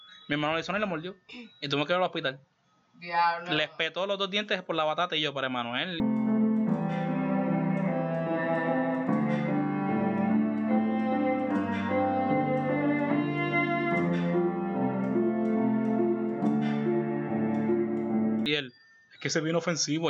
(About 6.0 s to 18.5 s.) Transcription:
Already playing: F2 C3 A3 C4 C5 F5
6.27 A3
6.67 E2 G3 E4
7.08 C4
7.48 E3
7.87 E3 C4
8.26 E3
8.67 C4
9.07 D2 F3 A3 F4 D5
9.46 G3 D4
9.89 A2
10.28 A3 D4
10.68 A2 C4
11.12 D4
11.49 G2 A#3 G4
11.88 C4 D4
12.30 D3
12.68 D4
13.10 D3 F4
13.51 D4
13.90 F2 F3 C4 A4 F5
14.32 G3 F4
14.74 C3
15.13 A3 F4
15.56 C3
15.98 F4
16.39 D2 D3 D4
16.85 F4
17.28 A2
17.68 F4
18.10 A2

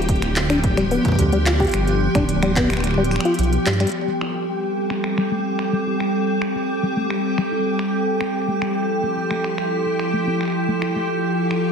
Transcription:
Already playing: D1 F3 B3 G4 G5
0.02 closed hi-hat
0.09 kick, closed hi-hat
0.15 closed hi-hat
0.22 finger snap, closed hi-hat
0.36 clap, closed hi-hat
0.50 D4, finger snap, open hi-hat
0.64 kick, closed hi-hat
0.77 G3, finger snap, closed hi-hat
0.91 B3, open hi-hat
1.05 kick, closed hi-hat
1.08 kick
1.12 kick
1.15 kick, closed hi-hat
1.19 D2, kick
1.22 kick
1.26 kick
1.29 G3, kick, closed hi-hat
1.46 F4, clap, closed hi-hat
1.60 G4, kick, closed hi-hat
1.62 closed hi-hat
1.65 closed hi-hat
1.67 closed hi-hat
1.69 closed hi-hat
1.71 G1, finger snap, closed hi-hat
1.74 closed hi-hat
1.87 closed hi-hat
2.15 D1 D4, finger snap, kick, closed hi-hat
2.29 closed hi-hat
2.43 G3, finger snap, closed hi-hat
2.56 B3, kick, clap, closed hi-hat
2.70 finger snap, open hi-hat
2.73 finger snap
2.77 finger snap
2.80 finger snap
2.84 finger snap, closed hi-hat
2.87 finger snap
2.91 finger snap
2.94 G3, finger snap
3.04 closed hi-hat
3.11 finger snap, open hi-hat
3.16 finger snap
3.20 finger snap
3.25 F4, closed hi-hat
3.34 closed hi-hat
3.39 B1, closed hi-hat
3.43 closed hi-hat
3.53 closed hi-hat
3.66 G2 G3, clap, closed hi-hat
3.73 closed hi-hat
3.80 G3, finger snap, closed hi-hat
3.87 closed hi-hat
3.89 closed hi-hat
3.92 A4 G5, closed hi-hat
3.94 G3 C4 G4, closed hi-hat
3.96 closed hi-hat
3.98 closed hi-hat
4.08 G3
4.21 E4, finger snap
4.35 G4
4.90 C4, finger snap
5.04 finger snap
5.18 G3, finger snap
5.32 A3
5.59 finger snap
5.73 G3
5.87 E4
6.00 G4, finger snap
6.42 finger snap
6.55 C4
6.83 G3
6.97 A3
7.10 finger snap
7.38 G3, finger snap
7.52 E4
7.65 G4
7.79 finger snap
8.21 C4, finger snap
8.34 F3 E4
8.48 A3
8.62 C4, finger snap
9.03 A3
9.17 F4
9.31 A3, finger snap
9.44 finger snap
9.58 finger snap
9.86 E4
9.99 finger snap
10.13 A3
10.27 C4
10.41 finger snap
10.43 finger snap
10.45 finger snap
10.48 finger snap
10.50 finger snap
10.52 F4, finger snap
10.68 A3
10.82 F4, finger snap
10.96 A3
11.51 E4, finger snap

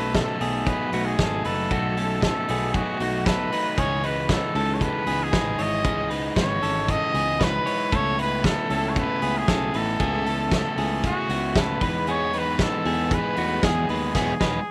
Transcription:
Already playing: B1 F#3 A3 C#4 D#4 A4 B4
0.13 B2 F#3 A3 D#4 A4, kick, snare, closed hi-hat
0.39 B1 F#3 A3 B3 D#4 G#4, open hi-hat
0.65 B2 F#3 A3 D#4 B4, kick, closed hi-hat
0.92 B1 F#3 A3 D#4 F#4, open hi-hat
1.06 G#4
1.18 G#1 B2 F#3 A3 D#4 A4, kick, snare, closed hi-hat
1.44 F#1 F#3 A3 D#4 A4 B4, open hi-hat
1.70 B1 B2 F#3 A3 D#4 F#4, kick, closed hi-hat
1.97 F#3 A3 C#4 D#4 A4, open hi-hat
2.21 B2 F#3 A3 D#4 A4, kick, snare, closed hi-hat
2.48 B1 F#3 A3 B3 D#4 G#4, open hi-hat
2.74 B2 F#3 A3 D#4 F#4, kick, closed hi-hat
3.00 B1 F#3 A3 D#4 F#4, open hi-hat
3.26 B2 F#3 A3 D#4 A4 B4, kick, snare, closed hi-hat
3.52 F#3 A3 D#4 B4, open hi-hat
3.77 C#2 C#3 E3 G#3 C#4 D#4 G#4 C#5, kick, closed hi-hat
4.03 E3 G#3 D#4 B4, open hi-hat
4.29 C#3 E3 G#3 D#4 A4, kick, snare, closed hi-hat
4.55 C#2 E3 G#3 C#4 D#4 A4, open hi-hat
4.74 C#5
4.81 C#3 E3 G#3 D#4 B4, kick, closed hi-hat
5.06 C#2 E3 G#3 B3 D#4 G#4, open hi-hat
5.23 G#4
5.32 A1 C#3 E3 G#3 D#4 B4, kick, snare, closed hi-hat
5.58 G#1 E3 G#3 D#4 E4 C#5, open hi-hat
5.63 D#5
5.84 C#2 C#3 E3 G#3 C#4 D#4 G#4, kick, closed hi-hat
6.10 E3 G#3 D#4 B4, open hi-hat
6.36 G#1 C#3 E3 G#3 D#4 C#5, kick, snare, closed hi-hat
6.62 G#1 E3 G#3 C#4 D#4 A4, open hi-hat
6.88 C#3 E3 G#3 D#4 D#5, kick, closed hi-hat
7.14 C#2 E3 G#3 B3 D#4 G#4, open hi-hat
7.40 C#3 E3 G#3 D#4 B4, kick, snare, closed hi-hat
7.66 E3 G#3 D#4 E4 C#5, open hi-hat
7.92 C#2 C#3 A3 B3 C#4 E4 A4 C#5, kick, closed hi-hat
8.18 A3 B3 D#4 E4 B4, open hi-hat
8.44 C#3 A3 B3 E4 A4, kick, snare, closed hi-hat
8.70 C#2 A3 B3 C#4 E4 A4, open hi-hat
8.89 C#5
8.96 C#3 A3 B3 E4 B4, kick, closed hi-hat
9.22 C#2 A3 B3 E4 G#4, open hi-hat
9.38 G#4
9.48 B1 C#3 A3 B3 C#4 E4 A4, kick, snare, closed hi-hat
9.74 A1 A3 B3 D#4 E4 A4 B4, open hi-hat
10.00 C#2 C#3 A3 B3 E4 G#4, kick, closed hi-hat
10.26 A3 B3 C#4 E4 A4, open hi-hat
10.52 C#3 A3 B3 E4 A4, kick, snare, closed hi-hat
10.77 C#2 A3 B3 E4 G#4, open hi-hat
11.03 C#3 A3 B3 E4 F#4, kick, closed hi-hat
11.29 C#2 A3 B3 E4 F#4, open hi-hat
11.56 C#3 A3 B3 C#4 E4 A4 B4, kick, snare, closed hi-hat
11.81 E2 G#3 B3 D#4 B4, kick, open hi-hat
12.07 E3 G#3 B3 D#4 G#4 C#5, closed hi-hat
12.33 G#3 B3 D#4 B4, open hi-hat
12.39 B4
12.59 E3 G#3 B3 D#4 A4, kick, snare, closed hi-hat
12.85 E2 G#3 B3 D#4 G#4, open hi-hat
13.11 E3 G#3 B3 D#4 B4, kick, closed hi-hat
13.37 E2 G#3 A3 B3 D#4 F#4, open hi-hat
13.63 E2 E3 G#3 B3 D#4 G#4, kick, snare, closed hi-hat
13.89 D#2 G#3 B3 D#4 G#4 B4, open hi-hat
14.15 E1 E3 G#3 B3 D#4 G#4, kick, snare, crash
14.40 E1 G#3 B3 D#4 B4, kick, snare

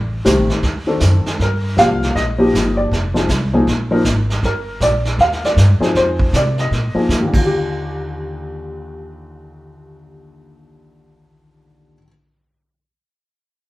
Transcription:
Already playing: A1 D5
0.25 C2 D#3 A3 C4 G4, kick, snare, hi-hat pedal
0.38 A1
0.49 G1, snare
0.63 D2, brush sweep, kick, snare
0.87 D#3 C4 D4 A4
1.00 F#2, kick, snare, hi-hat pedal
1.26 muted upright bass stroke, snare
1.39 G2 A#4, brush sweep, kick, snare
1.77 C2 F3 A#3 D4 G4 F5, kick, snare, hi-hat pedal
2.02 snare
2.15 A#1 D#5, brush sweep, kick, snare
2.38 F3 A#3 D#4 G4
2.54 G1, kick, snare, hi-hat pedal
2.77 D5
2.91 F1, brush sweep, kick, snare
3.14 F3 C4 D#4 G#4, snare
3.29 C2, kick, snare, hi-hat pedal
3.53 F3 A#3 D#4 G#4
3.67 A#1, brush sweep, kick, snare
3.91 F3 A#3 D#4 A#4
4.05 G#1, kick, snare, hi-hat pedal
4.30 snare
4.43 G1 A#4, brush sweep, kick, snare
4.80 A#1 D5, kick, snare, hi-hat pedal
5.05 snare
5.18 D#2 F5, brush sweep, kick, snare
5.32 snare
5.44 D5, snare
5.57 G2, kick, snare, hi-hat pedal
5.80 F3 C4 D#4 G#4, muted upright bass stroke, snare
5.95 F2 C5, brush sweep, kick, snare
6.19 kick
6.33 C3 D5, kick, snare, hi-hat pedal
6.58 D#5, snare
6.71 A#2, brush sweep, kick, snare
6.95 F3 A#3 D#4 G#4, muted upright bass stroke
7.09 D3, kick, snare, hi-hat pedal
7.20 D#2
7.29 D3
7.34 D#2 F4, kick, crash
7.45 G4

